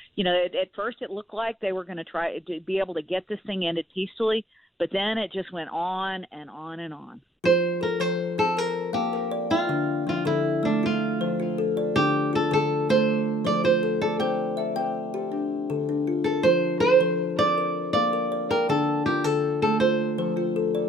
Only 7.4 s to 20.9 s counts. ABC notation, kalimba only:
X:1
M:12/8
L:1/8
Q:3/8=107
K:F
V:1 name="Kalimba"
F2 A c3 B2 f B2 g | D2 F, A3 F2 c F2 d | D2 F A3 z2 c F2 d | c2 e g3 D2 A D2 B |
F2 A c3 B2 f B2 g | D2 F A3 F2 c F2 d |]
V:2 name="Kalimba"
F,2 z F,2 C z2 B,2 d2 | D,2 z D,2 A, z2 F,2 A2 | D,2 z D,2 A, z2 F,2 A2 | C2 z C2 G z2 D,2 F2 |
F,2 z F,2 C z2 B,2 d2 | D,2 z D,2 A, z2 F,2 A2 |]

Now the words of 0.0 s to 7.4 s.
you know, at, at first it looked like they were going to try to be able to get this thing ended peacefully, but then it just went on and on and on.